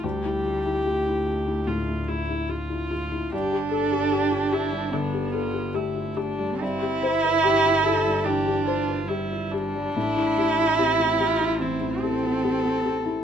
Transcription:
X:1
M:4/4
L:1/16
Q:1/4=73
K:Ddor
V:1 name="Felt piano"
D,, E F E F E F E A,, E F E F E F E | G,, G A G G F G G, D, G A G G F G G, | G,, G c B G F G G, E, G c B G F G G, | A,, E G F G F G E E, E G F G F G E |]
V:2 name="Viola"
G8 F2 E2 F4 | G2 A2 G2 E2 D2 F2 E2 D2 | C2 E2 G2 A2 G2 F2 E2 D2- | D4 C2 F2 E2 A6 |]
V:3 name="Cello"
G,4 A,8 z4 | D8 B,4 A,4 | E8 D4 G,4 | E8 C8 |]
V:4 name="Double bass" clef=bass
D,,16 | G,,,16 | G,,,16 | A,,,16 |]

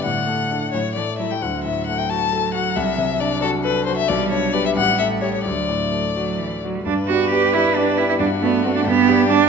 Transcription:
X:1
M:6/8
L:1/16
Q:3/8=89
K:D
V:1 name="Violin"
f6 c2 d2 e g | f2 e2 f g a4 f2 | e4 d2 A2 B2 =c e | d2 c2 d e f2 e2 c c |
d8- d2 z2 | [K:G] B12 | F6 G6 |]
V:2 name="Grand piano"
A,,2 A,2 [DA]2 A,,2 A,2 [EA]2 | D,,2 A,,2 A,2 F2 A2 F2 | =C,,2 =C,2 D2 F2 A2 F2 | B,,,2 D2 [GB]2 A,,,2 A,2 [Gc]2 |
D,,2 A,,2 A,2 F2 d2 F2 | [K:G] G,,2 [B,Gd]2 [B,Gd]2 [B,Gd]2 [B,Gd]2 [B,Gd]2 | G,,2 [A,Fd]2 [A,Fd]2 G,,2 [G,Gd]2 [G,Gd]2 |]
V:3 name="Cello"
D,6 F,2 E,2 F, G, | F,12- | F,12 | G,6 G,6 |
F,6 F,2 E,2 F, G, | [K:G] D2 F2 G2 E2 D2 E E | D2 B,2 C D B,4 D2 |]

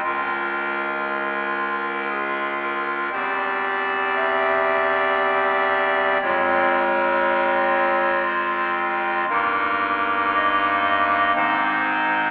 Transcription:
X:1
M:3/4
L:1/8
Q:1/4=58
K:Fm
V:1 name="Pipe organ"
B4 A B | c2 =e4 | d4 c z | B2 e2 c2 |]
V:2 name="Pipe organ" clef=bass
[D,,,D,,A,DF]6 | [=E,,,=E,,G,CG]6 | [F,,,F,,A,CF]6 | [G,,,G,,B,E]4 [A,,,A,,A,CE]2 |]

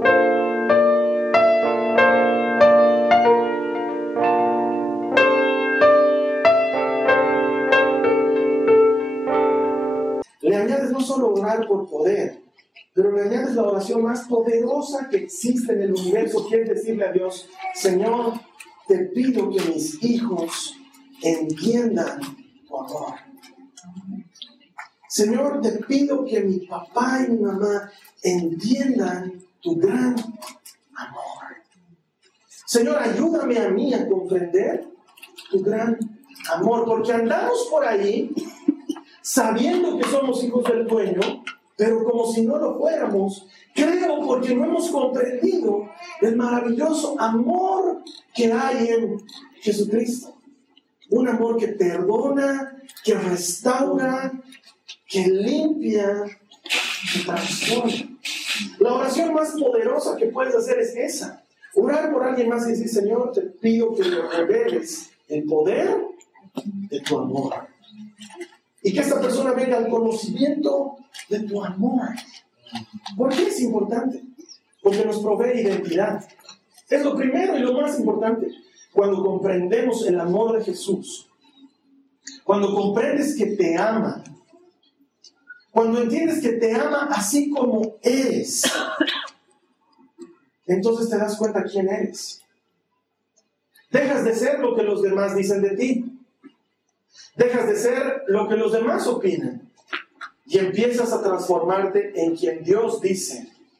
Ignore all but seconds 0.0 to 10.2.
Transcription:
X:1
M:4/4
L:1/16
Q:"Swing 16ths" 1/4=94
K:Bblyd
V:1 name="Grand piano"
c4 d4 e4 c4 | d3 f B8- B2 z2 | c4 d4 e4 c4 | c2 A4 A8 z2 |]
V:2 name="Tine electric piano"
[B,DFA]8- [B,DFA]2 [B,DFA]2 [B,DFA]4 | [B,DFa]8- [B,DFa]2 [B,DFa]6 | [CDGA]8- [CDGA]2 [CDGA]2 [CDGA]4 | [CDGA]8- [CDGA]2 [CDGA]6 |]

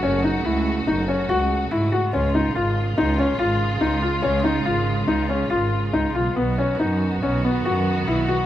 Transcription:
X:1
M:5/4
L:1/8
Q:1/4=142
K:C#m
V:1 name="Felt piano"
C D E2 D C F2 E F | C D ^E2 D C E2 D E | C D ^E2 D C E2 D E | B, C D2 C B, F2 E F |]
V:2 name="String section"
[C,A,F]8- [C,A,F]2 | [C,G,^E]8- [C,G,E]2- | [C,G,^E]8- [C,G,E]2 | [D,B,F]8- [D,B,F]2 |]
V:3 name="Double bass" clef=bass
F,,,2 C,,2 F,,,2 C,,2 G,, z | C,,2 G,,,2 C,,2 G,,,2 C,, z | C,,2 G,,,2 C,,2 G,,,2 C,, B,,, | B,,,2 F,,2 B,,,2 F,,2 B,,, z |]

